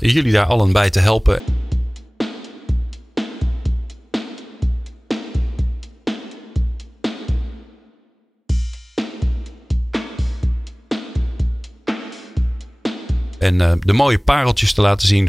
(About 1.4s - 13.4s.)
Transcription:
1.48 kick, closed hi-hat
1.72 kick, closed hi-hat
1.96 closed hi-hat
2.20 snare, closed hi-hat
2.44 closed hi-hat
2.69 kick, closed hi-hat
2.93 closed hi-hat
3.17 snare, closed hi-hat
3.41 kick, closed hi-hat
3.65 kick, closed hi-hat
3.90 closed hi-hat
4.14 snare, closed hi-hat
4.38 closed hi-hat
4.62 kick, closed hi-hat
4.86 closed hi-hat
5.11 snare, closed hi-hat
5.35 kick, closed hi-hat
5.59 kick, closed hi-hat
5.83 closed hi-hat
6.07 snare, closed hi-hat
6.31 closed hi-hat
6.56 kick, closed hi-hat
6.80 closed hi-hat
7.04 snare, closed hi-hat
7.28 kick, closed hi-hat
8.49 kick, closed hi-hat, crash
8.73 closed hi-hat
8.98 snare, closed hi-hat
9.22 kick, closed hi-hat
9.46 closed hi-hat
9.70 kick, closed hi-hat
9.95 snare, clap, closed hi-hat
10.19 kick, open hi-hat
10.43 kick, closed hi-hat
10.67 closed hi-hat
10.91 snare, closed hi-hat
11.15 kick, closed hi-hat
11.40 kick, closed hi-hat
11.64 closed hi-hat
11.88 snare, clap, closed hi-hat
12.12 open hi-hat
12.37 kick, closed hi-hat
12.60 closed hi-hat
12.85 snare, closed hi-hat
13.09 kick, closed hi-hat
13.33 closed hi-hat

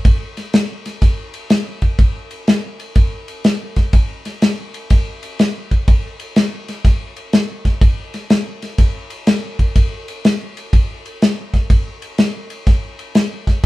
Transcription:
0.05 kick, ride
0.37 snare, ride
0.53 snare, ride
0.86 snare, ride
1.02 kick, snare, ride
1.34 ride
1.50 snare, ride
1.82 kick, ride
1.99 kick, ride
2.31 ride
2.47 snare, ride
2.80 ride
2.96 kick, ride
3.28 ride
3.44 snare, ride
3.76 kick, snare, ride
3.93 kick, ride
4.25 snare, ride
4.42 snare, ride
4.74 ride
4.90 kick, snare, ride
5.23 ride
5.39 snare, ride
5.71 kick, ride
5.88 kick, ride
6.20 ride
6.36 snare, ride
6.68 snare, ride
6.85 kick, snare, ride
7.16 ride
7.33 snare, ride
7.65 kick, snare, ride
7.81 kick, ride
8.14 snare, ride
8.30 snare, ride
8.62 snare, ride
8.78 kick, snare, ride
9.10 ride
9.27 snare, ride
9.59 kick, ride
9.76 kick, ride
10.08 ride
10.25 snare, ride
10.57 ride
10.73 kick, ride
11.06 ride
11.22 snare, ride
11.54 kick, snare, ride
11.70 kick, ride
12.02 ride
12.18 snare, ride
12.50 ride
12.67 kick, snare, ride
12.99 ride
13.15 snare, ride
13.47 kick, snare, ride

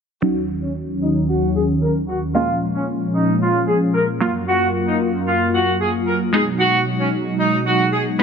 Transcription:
0.22 D#2 D#3 F#3 C#4 D#4 F#4
0.62 C#4
1.02 D#4
1.29 F#4
1.55 G#4
1.82 A#4
2.08 F#4
2.35 A#2 F3 G#3 A#3 C#4 F4
2.75 C#4
3.15 D#4
3.41 F4
3.68 G#4
3.94 A#4
4.20 F#2 F#3 A#3 F4
4.48 F#4
4.87 D#4
5.27 F4
5.54 F#4
5.81 G#4
6.07 A#4
6.33 B2 G#3 B3 D#4 G#4
6.60 F#4
7.00 C#4
7.40 D#4
7.66 F#4
7.93 G#4
8.19 G#3 B3 D#4 B4

